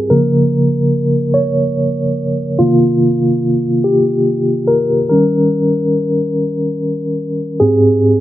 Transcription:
0, 0, Header, 1, 2, 480
1, 0, Start_track
1, 0, Tempo, 833333
1, 54, Time_signature, 6, 3, 24, 8
1, 4725, End_track
2, 0, Start_track
2, 0, Title_t, "Tine electric piano"
2, 0, Program_c, 0, 4
2, 0, Control_c, 0, 64, 127
2, 0, Note_on_c, 0, 68, 83
2, 58, Note_on_c, 0, 70, 90
2, 61, Control_c, 0, 64, 0
2, 61, Note_on_c, 0, 49, 51
2, 65, Note_on_c, 0, 53, 49
2, 68, Note_on_c, 0, 58, 54
2, 77, Note_off_c, 0, 68, 0
2, 153, Control_c, 0, 64, 127
2, 755, Note_off_c, 0, 49, 0
2, 757, Note_off_c, 0, 53, 0
2, 758, Note_off_c, 0, 58, 0
2, 771, Note_on_c, 0, 73, 92
2, 798, Note_off_c, 0, 70, 0
2, 1290, Note_off_c, 0, 73, 0
2, 1490, Note_on_c, 0, 65, 87
2, 1492, Note_on_c, 0, 48, 46
2, 1499, Note_on_c, 0, 51, 47
2, 1501, Note_on_c, 0, 58, 56
2, 1503, Control_c, 0, 64, 0
2, 1590, Control_c, 0, 64, 127
2, 2189, Note_off_c, 0, 65, 0
2, 2190, Note_off_c, 0, 48, 0
2, 2194, Note_off_c, 0, 51, 0
2, 2195, Note_off_c, 0, 58, 0
2, 2213, Note_on_c, 0, 67, 80
2, 2693, Note_on_c, 0, 70, 83
2, 2708, Note_off_c, 0, 67, 0
2, 2801, Note_off_c, 0, 70, 0
2, 2933, Note_on_c, 0, 70, 79
2, 2940, Note_on_c, 0, 51, 50
2, 2941, Control_c, 0, 64, 0
2, 2944, Note_on_c, 0, 55, 43
2, 2946, Note_on_c, 0, 61, 52
2, 3032, Control_c, 0, 64, 127
2, 3631, Note_off_c, 0, 70, 0
2, 3634, Note_off_c, 0, 51, 0
2, 3636, Note_off_c, 0, 55, 0
2, 3637, Note_off_c, 0, 61, 0
2, 4377, Note_on_c, 0, 68, 81
2, 4380, Control_c, 0, 64, 0
2, 4382, Note_on_c, 0, 44, 49
2, 4384, Note_on_c, 0, 67, 49
2, 4386, Note_on_c, 0, 60, 54
2, 4483, Control_c, 0, 64, 127
2, 4725, Note_off_c, 0, 44, 0
2, 4725, Note_off_c, 0, 60, 0
2, 4725, Note_off_c, 0, 67, 0
2, 4725, Note_off_c, 0, 68, 0
2, 4725, End_track
0, 0, End_of_file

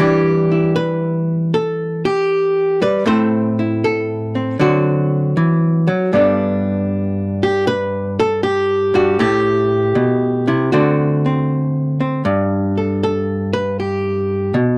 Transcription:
0, 0, Header, 1, 2, 480
1, 0, Start_track
1, 0, Key_signature, 1, "major"
1, 0, Tempo, 766284
1, 1911, Time_signature, 4, 2, 24, 8
1, 9253, End_track
2, 0, Start_track
2, 0, Title_t, "Hollow-body jazz guitar"
2, 0, Program_c, 0, 26
2, 0, Note_on_c, 0, 52, 66
2, 0, Note_on_c, 0, 55, 45
2, 0, Note_on_c, 0, 67, 69
2, 2, Note_on_c, 0, 62, 43
2, 8, Note_on_c, 0, 64, 38
2, 315, Note_off_c, 0, 64, 0
2, 323, Note_on_c, 0, 64, 38
2, 472, Note_off_c, 0, 67, 0
2, 474, Note_on_c, 0, 71, 83
2, 952, Note_off_c, 0, 71, 0
2, 965, Note_on_c, 0, 69, 77
2, 1281, Note_off_c, 0, 69, 0
2, 1285, Note_on_c, 0, 67, 83
2, 1436, Note_off_c, 0, 55, 0
2, 1760, Note_off_c, 0, 67, 0
2, 1764, Note_on_c, 0, 55, 57
2, 1768, Note_on_c, 0, 71, 81
2, 1894, Note_off_c, 0, 52, 0
2, 1899, Note_off_c, 0, 64, 0
2, 1901, Note_off_c, 0, 62, 0
2, 1914, Note_on_c, 0, 45, 67
2, 1916, Note_off_c, 0, 55, 0
2, 1918, Note_off_c, 0, 71, 0
2, 1919, Note_on_c, 0, 57, 45
2, 1922, Note_on_c, 0, 60, 47
2, 1925, Note_on_c, 0, 72, 87
2, 1927, Note_on_c, 0, 64, 43
2, 2242, Note_off_c, 0, 64, 0
2, 2249, Note_on_c, 0, 64, 43
2, 2398, Note_off_c, 0, 72, 0
2, 2407, Note_on_c, 0, 69, 78
2, 2719, Note_off_c, 0, 60, 0
2, 2726, Note_on_c, 0, 60, 40
2, 2854, Note_off_c, 0, 45, 0
2, 2859, Note_off_c, 0, 60, 0
2, 2860, Note_off_c, 0, 64, 0
2, 2878, Note_on_c, 0, 50, 64
2, 2879, Note_off_c, 0, 57, 0
2, 2880, Note_off_c, 0, 69, 0
2, 2882, Note_on_c, 0, 54, 45
2, 2887, Note_on_c, 0, 60, 37
2, 2888, Note_on_c, 0, 66, 70
2, 3355, Note_off_c, 0, 50, 0
2, 3363, Note_on_c, 0, 52, 58
2, 3673, Note_off_c, 0, 54, 0
2, 3680, Note_off_c, 0, 52, 0
2, 3680, Note_on_c, 0, 54, 59
2, 3819, Note_off_c, 0, 60, 0
2, 3834, Note_off_c, 0, 54, 0
2, 3839, Note_off_c, 0, 66, 0
2, 3839, Note_on_c, 0, 43, 69
2, 3843, Note_on_c, 0, 55, 46
2, 3849, Note_on_c, 0, 59, 42
2, 3855, Note_on_c, 0, 62, 48
2, 3859, Note_on_c, 0, 69, 42
2, 4652, Note_off_c, 0, 69, 0
2, 4655, Note_on_c, 0, 67, 81
2, 4801, Note_off_c, 0, 67, 0
2, 4806, Note_on_c, 0, 71, 96
2, 5121, Note_off_c, 0, 71, 0
2, 5133, Note_on_c, 0, 69, 96
2, 5279, Note_off_c, 0, 69, 0
2, 5282, Note_on_c, 0, 67, 88
2, 5593, Note_off_c, 0, 43, 0
2, 5600, Note_on_c, 0, 43, 58
2, 5604, Note_off_c, 0, 62, 0
2, 5607, Note_on_c, 0, 66, 80
2, 5737, Note_off_c, 0, 55, 0
2, 5738, Note_off_c, 0, 59, 0
2, 5753, Note_off_c, 0, 43, 0
2, 5755, Note_off_c, 0, 67, 0
2, 5757, Note_off_c, 0, 66, 0
2, 5758, Note_on_c, 0, 45, 67
2, 5765, Note_on_c, 0, 57, 37
2, 5765, Note_on_c, 0, 67, 88
2, 5770, Note_on_c, 0, 64, 42
2, 6232, Note_off_c, 0, 45, 0
2, 6234, Note_on_c, 0, 47, 58
2, 6554, Note_off_c, 0, 47, 0
2, 6555, Note_off_c, 0, 64, 0
2, 6561, Note_on_c, 0, 48, 56
2, 6565, Note_on_c, 0, 64, 58
2, 6695, Note_off_c, 0, 57, 0
2, 6714, Note_off_c, 0, 48, 0
2, 6714, Note_off_c, 0, 64, 0
2, 6716, Note_off_c, 0, 67, 0
2, 6716, Note_on_c, 0, 66, 72
2, 6721, Note_on_c, 0, 50, 64
2, 6724, Note_on_c, 0, 57, 40
2, 6729, Note_on_c, 0, 60, 45
2, 7041, Note_off_c, 0, 60, 0
2, 7052, Note_on_c, 0, 60, 44
2, 7512, Note_off_c, 0, 60, 0
2, 7520, Note_on_c, 0, 60, 44
2, 7653, Note_off_c, 0, 60, 0
2, 7655, Note_off_c, 0, 50, 0
2, 7656, Note_off_c, 0, 57, 0
2, 7671, Note_off_c, 0, 66, 0
2, 7673, Note_on_c, 0, 43, 69
2, 8002, Note_on_c, 0, 69, 41
2, 8153, Note_off_c, 0, 69, 0
2, 8165, Note_on_c, 0, 69, 69
2, 8475, Note_off_c, 0, 69, 0
2, 8478, Note_on_c, 0, 71, 81
2, 8631, Note_off_c, 0, 71, 0
2, 8642, Note_on_c, 0, 67, 50
2, 9106, Note_off_c, 0, 43, 0
2, 9108, Note_on_c, 0, 47, 61
2, 9114, Note_off_c, 0, 67, 0
2, 9253, Note_off_c, 0, 47, 0
2, 9253, End_track
0, 0, End_of_file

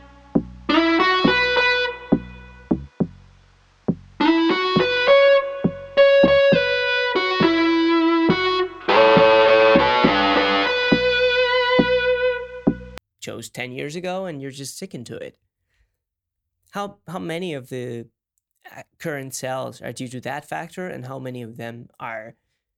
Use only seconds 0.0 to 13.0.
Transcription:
0, 0, Header, 1, 3, 480
1, 0, Start_track
1, 0, Key_signature, 3, "minor"
1, 0, Tempo, 586510
1, 2456, Time_signature, 12, 3, 24, 8
1, 10620, End_track
2, 0, Start_track
2, 0, Title_t, "Lead electric guitar"
2, 0, Program_c, 0, 29
2, 569, Note_on_c, 0, 64, 83
2, 787, Note_off_c, 0, 64, 0
2, 815, Note_on_c, 0, 66, 81
2, 1030, Note_off_c, 0, 66, 0
2, 1045, Note_on_c, 0, 71, 78
2, 1264, Note_off_c, 0, 71, 0
2, 1285, Note_on_c, 0, 71, 86
2, 1504, Note_off_c, 0, 71, 0
2, 3444, Note_on_c, 0, 64, 80
2, 3663, Note_off_c, 0, 64, 0
2, 3686, Note_on_c, 0, 66, 86
2, 3904, Note_off_c, 0, 66, 0
2, 3929, Note_on_c, 0, 71, 87
2, 4146, Note_off_c, 0, 71, 0
2, 4157, Note_on_c, 0, 73, 92
2, 4380, Note_off_c, 0, 73, 0
2, 4891, Note_on_c, 0, 73, 84
2, 5107, Note_off_c, 0, 73, 0
2, 5138, Note_on_c, 0, 73, 80
2, 5364, Note_off_c, 0, 73, 0
2, 5364, Note_on_c, 0, 71, 85
2, 5816, Note_off_c, 0, 71, 0
2, 5857, Note_on_c, 0, 66, 77
2, 6070, Note_off_c, 0, 66, 0
2, 6077, Note_on_c, 0, 64, 78
2, 6766, Note_off_c, 0, 64, 0
2, 6793, Note_on_c, 0, 66, 99
2, 7018, Note_off_c, 0, 66, 0
2, 7274, Note_on_c, 0, 69, 72
2, 7279, Note_on_c, 0, 73, 88
2, 7497, Note_off_c, 0, 69, 0
2, 7501, Note_off_c, 0, 73, 0
2, 7507, Note_on_c, 0, 69, 66
2, 7516, Note_on_c, 0, 73, 77
2, 7726, Note_off_c, 0, 69, 0
2, 7739, Note_off_c, 0, 73, 0
2, 7755, Note_on_c, 0, 69, 59
2, 7760, Note_on_c, 0, 73, 70
2, 7970, Note_off_c, 0, 69, 0
2, 7982, Note_off_c, 0, 73, 0
2, 8014, Note_on_c, 0, 66, 64
2, 8020, Note_on_c, 0, 71, 75
2, 8220, Note_off_c, 0, 66, 0
2, 8232, Note_off_c, 0, 71, 0
2, 8242, Note_on_c, 0, 62, 68
2, 8249, Note_on_c, 0, 71, 83
2, 8454, Note_off_c, 0, 62, 0
2, 8466, Note_off_c, 0, 71, 0
2, 8476, Note_on_c, 0, 62, 71
2, 8490, Note_on_c, 0, 71, 89
2, 8691, Note_off_c, 0, 62, 0
2, 8707, Note_off_c, 0, 71, 0
2, 8728, Note_on_c, 0, 71, 82
2, 10120, Note_off_c, 0, 71, 0
2, 10620, End_track
3, 0, Start_track
3, 0, Title_t, "FM bass"
3, 0, Program_c, 1, 39
3, 0, Note_on_c, 1, 35, 100
3, 263, Note_off_c, 1, 35, 0
3, 289, Note_on_c, 1, 35, 98
3, 980, Note_off_c, 1, 35, 0
3, 1018, Note_on_c, 1, 35, 98
3, 1705, Note_off_c, 1, 35, 0
3, 1735, Note_on_c, 1, 35, 106
3, 2183, Note_off_c, 1, 35, 0
3, 2217, Note_on_c, 1, 37, 89
3, 2327, Note_off_c, 1, 37, 0
3, 2458, Note_on_c, 1, 30, 102
3, 3144, Note_off_c, 1, 30, 0
3, 3179, Note_on_c, 1, 30, 94
3, 3865, Note_off_c, 1, 30, 0
3, 3895, Note_on_c, 1, 30, 98
3, 4583, Note_off_c, 1, 30, 0
3, 4619, Note_on_c, 1, 30, 106
3, 5065, Note_off_c, 1, 30, 0
3, 5102, Note_on_c, 1, 37, 96
3, 5210, Note_off_c, 1, 37, 0
3, 5337, Note_on_c, 1, 30, 109
3, 6024, Note_off_c, 1, 30, 0
3, 6058, Note_on_c, 1, 30, 95
3, 6745, Note_off_c, 1, 30, 0
3, 6783, Note_on_c, 1, 30, 99
3, 7467, Note_off_c, 1, 30, 0
3, 7498, Note_on_c, 1, 30, 107
3, 7945, Note_off_c, 1, 30, 0
3, 7981, Note_on_c, 1, 37, 95
3, 8089, Note_off_c, 1, 37, 0
3, 8216, Note_on_c, 1, 35, 107
3, 8904, Note_off_c, 1, 35, 0
3, 8935, Note_on_c, 1, 35, 100
3, 9623, Note_off_c, 1, 35, 0
3, 9647, Note_on_c, 1, 35, 98
3, 10339, Note_off_c, 1, 35, 0
3, 10369, Note_on_c, 1, 35, 100
3, 10620, Note_off_c, 1, 35, 0
3, 10620, End_track
0, 0, End_of_file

